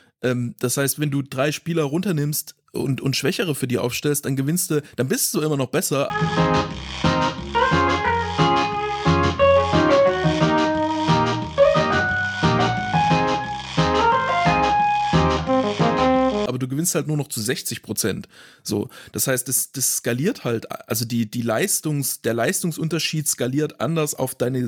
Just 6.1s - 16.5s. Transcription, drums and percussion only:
6.21 high conga
6.37 high conga, short guiro
6.54 low conga, short guiro
6.71 long guiro
7.04 high conga, low conga, short guiro
7.21 short guiro
7.38 long guiro
7.71 high conga, short guiro
7.89 short guiro
8.05 long guiro
8.39 high conga, short guiro
8.56 short guiro
8.72 long guiro
9.06 high conga, short guiro
9.23 low conga, short guiro
9.40 long guiro
9.73 high conga, low conga, short guiro
9.91 short guiro
10.07 long guiro
10.24 high conga
10.41 high conga, short guiro
10.58 short guiro
10.75 long guiro
11.08 high conga, short guiro
11.26 short guiro
11.42 long guiro
11.76 high conga, short guiro
11.92 low conga, short guiro
12.09 long guiro
12.43 high conga, low conga, short guiro
12.60 short guiro
12.77 long guiro
12.93 high conga
13.10 high conga, short guiro
13.27 short guiro
13.44 long guiro
13.77 high conga, short guiro
13.95 short guiro
14.12 long guiro
14.45 high conga, short guiro
14.63 short guiro
14.80 long guiro
15.13 high conga, low conga, short guiro
15.30 short guiro
15.46 high conga, long guiro
15.79 high conga, short guiro
15.97 short guiro
16.14 high conga, long guiro

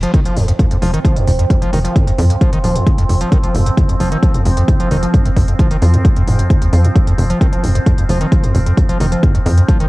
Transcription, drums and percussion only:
0.03 closed hi-hat
0.14 kick, closed hi-hat
0.25 closed hi-hat
0.37 open hi-hat
0.48 closed hi-hat
0.59 kick, closed hi-hat
0.71 closed hi-hat
0.82 open hi-hat
0.94 closed hi-hat
1.05 kick, closed hi-hat
1.17 closed hi-hat
1.28 open hi-hat
1.39 closed hi-hat
1.50 kick, closed hi-hat
1.62 closed hi-hat
1.73 open hi-hat
1.85 closed hi-hat
1.96 kick, closed hi-hat
2.07 closed hi-hat
2.18 open hi-hat
2.30 closed hi-hat
2.41 kick, closed hi-hat
2.53 closed hi-hat
2.64 open hi-hat
2.75 closed hi-hat
2.87 kick, closed hi-hat
2.98 closed hi-hat
3.09 open hi-hat
3.21 closed hi-hat
3.32 kick, closed hi-hat
3.44 closed hi-hat
3.55 open hi-hat
3.66 closed hi-hat
3.77 kick, closed hi-hat
3.89 closed hi-hat
4.00 open hi-hat
4.12 closed hi-hat
4.23 kick, closed hi-hat
4.35 closed hi-hat
4.46 open hi-hat
4.57 closed hi-hat
4.68 kick, closed hi-hat
4.80 closed hi-hat
4.91 open hi-hat
5.03 closed hi-hat
5.14 kick, closed hi-hat
5.25 closed hi-hat
5.37 kick, open hi-hat
5.48 closed hi-hat
5.59 kick, closed hi-hat
5.71 closed hi-hat
5.82 open hi-hat
5.94 closed hi-hat
6.05 kick, closed hi-hat
6.16 closed hi-hat
6.27 open hi-hat
6.39 closed hi-hat
6.50 kick, closed hi-hat
6.62 closed hi-hat
6.73 open hi-hat
6.85 closed hi-hat
6.96 kick, closed hi-hat
7.07 closed hi-hat
7.18 open hi-hat
7.30 closed hi-hat
7.41 kick, closed hi-hat
7.53 closed hi-hat
7.64 open hi-hat
7.75 closed hi-hat
7.87 kick, closed hi-hat
7.98 closed hi-hat
8.09 open hi-hat
8.21 closed hi-hat
8.32 kick, closed hi-hat
8.44 closed hi-hat
8.55 open hi-hat
8.66 closed hi-hat
8.77 kick, closed hi-hat
8.89 closed hi-hat
9.00 open hi-hat
9.12 closed hi-hat
9.23 kick, closed hi-hat
9.35 closed hi-hat
9.46 open hi-hat
9.57 closed hi-hat
9.68 kick, closed hi-hat
9.80 closed hi-hat

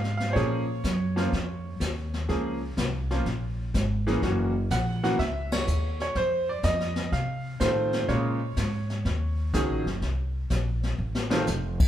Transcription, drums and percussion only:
0.04 snare
0.20 snare
0.36 brush sweep, kick, snare
0.84 kick, snare, hi-hat pedal
1.17 snare
1.32 brush sweep, kick, snare
1.81 kick, snare, hi-hat pedal
2.14 snare
2.29 brush sweep, kick, snare
2.77 kick, snare, hi-hat pedal
3.10 snare
3.26 brush sweep, kick, snare
3.74 kick, snare, hi-hat pedal
4.07 snare
4.22 brush sweep, kick, snare
4.70 kick, snare, hi-hat pedal
5.04 snare
5.19 brush sweep, kick, snare
5.52 snare, ride
5.67 hi-hat pedal
6.00 snare
6.15 brush sweep, kick, snare
6.63 kick, snare, hi-hat pedal
6.80 snare
6.96 snare
7.12 brush sweep, kick, snare
7.60 kick, snare, hi-hat pedal
7.93 snare
8.08 brush sweep, kick, snare
8.57 kick, snare, hi-hat pedal
8.90 snare
9.05 brush sweep, kick, snare
9.54 kick, snare, hi-hat pedal
9.87 snare
10.02 brush sweep, kick, snare
10.50 kick, snare, hi-hat pedal
10.83 snare
11.15 snare
11.31 snare
11.47 snare, hi-hat pedal
11.80 kick, crash

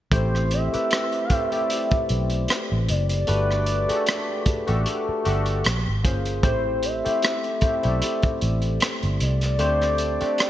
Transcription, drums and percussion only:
0.12 kick, closed hi-hat
0.35 cross-stick
0.51 closed hi-hat
0.74 closed hi-hat
0.91 cross-stick, closed hi-hat
1.12 closed hi-hat
1.30 kick, closed hi-hat
1.52 closed hi-hat
1.70 closed hi-hat
1.91 kick, closed hi-hat
2.09 closed hi-hat
2.30 closed hi-hat
2.48 cross-stick, closed hi-hat
2.89 closed hi-hat
3.09 closed hi-hat
3.27 closed hi-hat
3.51 cross-stick
3.66 closed hi-hat
3.89 closed hi-hat
4.06 cross-stick, closed hi-hat
4.46 kick, closed hi-hat
4.68 closed hi-hat
4.86 closed hi-hat
5.25 closed hi-hat
5.46 closed hi-hat
5.64 cross-stick, closed hi-hat
6.05 kick, closed hi-hat
6.26 closed hi-hat
6.43 kick, closed hi-hat
6.83 closed hi-hat
7.06 closed hi-hat
7.22 cross-stick, closed hi-hat
7.44 closed hi-hat
7.61 kick, closed hi-hat
7.83 closed hi-hat
8.02 closed hi-hat
8.22 kick, closed hi-hat
8.41 closed hi-hat
8.62 closed hi-hat
8.80 cross-stick, closed hi-hat
9.03 closed hi-hat
9.20 closed hi-hat
9.41 cross-stick, closed hi-hat
9.59 closed hi-hat
9.81 cross-stick, closed hi-hat
9.98 closed hi-hat
10.21 closed hi-hat
10.38 cross-stick, closed hi-hat

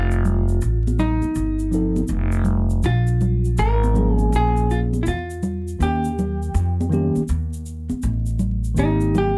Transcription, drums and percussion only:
0.11 shaker
0.25 low conga, shaker
0.48 shaker
0.61 shaker
0.87 high conga, shaker
0.99 low conga, shaker
1.22 high conga, shaker
1.35 shaker
1.59 shaker
1.73 shaker
1.96 high conga, shaker
2.08 shaker
2.32 shaker
2.45 low conga, shaker
2.70 shaker
2.83 shaker
3.07 shaker
3.21 low conga, shaker
3.45 shaker
3.57 shaker
3.84 high conga, shaker
3.95 low conga, shaker
4.19 high conga, shaker
4.33 shaker
4.57 shaker
4.70 shaker
4.93 high conga, shaker
5.06 shaker
5.30 shaker
5.43 low conga, shaker
5.68 shaker
5.81 shaker
6.04 shaker
6.19 low conga, shaker
6.42 shaker
6.55 shaker
6.81 high conga, shaker
6.92 low conga, shaker
7.16 high conga, shaker
7.28 shaker
7.53 shaker
7.66 shaker
7.90 high conga, shaker
8.02 shaker
8.26 shaker
8.39 low conga, shaker
8.64 shaker
8.77 shaker
9.00 shaker
9.15 low conga, shaker

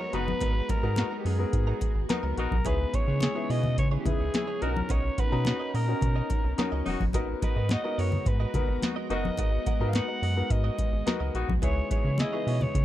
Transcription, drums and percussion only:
0.13 closed hi-hat
0.28 high conga
0.41 kick, closed hi-hat, muted conga
0.69 kick, closed hi-hat, muted conga
0.96 snare, closed hi-hat, high conga
1.26 open hi-hat
1.53 kick, closed hi-hat
1.81 kick, closed hi-hat, muted conga
2.09 snare, closed hi-hat, high conga
2.38 closed hi-hat
2.51 kick, high conga
2.65 kick, closed hi-hat, muted conga
2.93 kick, closed hi-hat, muted conga
3.21 snare, closed hi-hat, high conga
3.50 open hi-hat
3.63 low conga
3.78 kick, closed hi-hat
4.05 kick, closed hi-hat, muted conga, low conga
4.34 snare, closed hi-hat, high conga
4.62 closed hi-hat
4.76 high conga
4.89 kick, closed hi-hat, muted conga
5.18 kick, closed hi-hat, muted conga
5.45 snare, closed hi-hat, high conga
5.75 open hi-hat
6.01 kick, closed hi-hat, low conga
6.30 kick, closed hi-hat, muted conga
6.58 snare, closed hi-hat, high conga
6.86 open hi-hat, high conga
7.00 kick, high conga
7.13 kick, closed hi-hat, muted conga
7.42 kick, closed hi-hat, muted conga
7.69 snare, closed hi-hat, high conga
7.99 open hi-hat
8.12 low conga
8.26 kick, closed hi-hat, muted conga
8.54 kick, closed hi-hat, muted conga, low conga
8.82 snare, closed hi-hat, high conga
9.10 closed hi-hat
9.25 high conga
9.37 kick, closed hi-hat, muted conga
9.66 kick, closed hi-hat, muted conga
9.93 snare, closed hi-hat, high conga
10.23 open hi-hat
10.50 kick, closed hi-hat
10.79 kick, closed hi-hat, muted conga
11.07 snare, closed hi-hat, high conga
11.35 closed hi-hat
11.49 kick, high conga
11.62 kick, closed hi-hat, muted conga
11.91 kick, closed hi-hat, muted conga
12.18 snare, closed hi-hat, high conga
12.48 open hi-hat
12.61 low conga
12.74 kick, closed hi-hat, muted conga

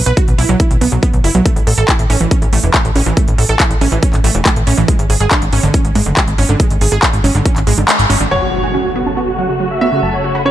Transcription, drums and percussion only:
0.06 closed hi-hat
0.17 kick, closed hi-hat
0.28 closed hi-hat
0.39 open hi-hat
0.49 closed hi-hat
0.60 kick, closed hi-hat
0.71 closed hi-hat
0.81 open hi-hat
0.92 closed hi-hat
1.03 kick, closed hi-hat
1.14 closed hi-hat
1.24 open hi-hat
1.35 closed hi-hat
1.46 kick, closed hi-hat
1.56 closed hi-hat
1.67 open hi-hat
1.78 closed hi-hat
1.88 kick, clap, closed hi-hat
1.99 closed hi-hat
2.10 open hi-hat
2.21 closed hi-hat
2.31 kick, closed hi-hat
2.42 closed hi-hat
2.53 open hi-hat
2.63 closed hi-hat
2.74 kick, clap, closed hi-hat
2.85 closed hi-hat
2.96 open hi-hat
3.06 closed hi-hat
3.17 kick, closed hi-hat
3.28 closed hi-hat
3.38 open hi-hat
3.49 closed hi-hat
3.60 kick, clap, closed hi-hat
3.71 closed hi-hat
3.81 open hi-hat
3.92 closed hi-hat
4.03 kick, closed hi-hat
4.13 clap, closed hi-hat
4.24 open hi-hat
4.35 closed hi-hat
4.46 kick, clap, closed hi-hat
4.56 closed hi-hat
4.67 open hi-hat
4.78 closed hi-hat
4.88 kick, closed hi-hat
4.99 closed hi-hat
5.10 open hi-hat
5.31 kick, clap, closed hi-hat
5.42 closed hi-hat
5.53 open hi-hat
5.63 closed hi-hat
5.74 kick, closed hi-hat
5.85 closed hi-hat
5.95 open hi-hat
6.06 closed hi-hat
6.17 kick, clap, closed hi-hat
6.28 closed hi-hat
6.38 open hi-hat
6.49 closed hi-hat
6.60 kick, closed hi-hat
6.70 closed hi-hat
6.81 open hi-hat
6.92 closed hi-hat
7.03 kick, clap, closed hi-hat
7.13 closed hi-hat
7.24 open hi-hat
7.35 closed hi-hat
7.46 kick, closed hi-hat
7.56 clap, closed hi-hat
7.67 open hi-hat
7.78 closed hi-hat
7.89 clap, closed hi-hat
7.99 closed hi-hat
8.10 open hi-hat
8.21 closed hi-hat

